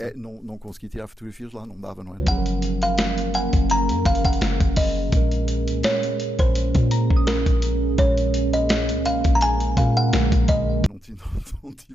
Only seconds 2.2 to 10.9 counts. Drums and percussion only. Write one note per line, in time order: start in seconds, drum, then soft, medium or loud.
2.27 kick loud
2.27 closed hi-hat medium
2.46 closed hi-hat soft
2.62 closed hi-hat medium
2.82 closed hi-hat medium
2.98 snare loud
2.98 closed hi-hat medium
3.18 closed hi-hat medium
3.34 closed hi-hat medium
3.53 kick medium
3.53 closed hi-hat soft
3.70 closed hi-hat medium
3.89 closed hi-hat medium
4.05 kick medium
4.05 closed hi-hat medium
4.15 closed hi-hat medium
4.24 kick medium
4.24 closed hi-hat medium
4.33 closed hi-hat medium
4.41 snare loud
4.41 closed hi-hat medium
4.60 kick medium
4.60 closed hi-hat soft
4.76 kick loud
4.76 open hi-hat medium
5.12 kick loud
5.12 closed hi-hat medium
5.32 closed hi-hat soft
5.48 closed hi-hat medium
5.68 closed hi-hat medium
5.83 snare loud
5.83 closed hi-hat medium
6.03 closed hi-hat medium
6.20 closed hi-hat medium
6.39 kick medium
6.39 closed hi-hat soft
6.55 closed hi-hat medium
6.75 kick medium
6.75 closed hi-hat medium
6.91 closed hi-hat medium
7.10 kick medium
7.27 snare loud
7.27 closed hi-hat medium
7.46 kick medium
7.46 closed hi-hat soft
7.62 closed hi-hat medium
7.98 kick loud
7.98 closed hi-hat medium
8.17 closed hi-hat soft
8.34 closed hi-hat medium
8.53 closed hi-hat medium
8.69 snare loud
8.69 closed hi-hat medium
8.89 closed hi-hat medium
9.05 closed hi-hat medium
9.24 kick medium
9.24 closed hi-hat soft
9.41 closed hi-hat medium
9.60 closed hi-hat medium
9.77 kick medium
9.77 closed hi-hat medium
10.13 snare loud
10.13 closed hi-hat medium
10.32 kick medium
10.32 closed hi-hat medium
10.48 kick loud
10.48 closed hi-hat medium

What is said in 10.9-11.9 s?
Não tive. Não, não tive.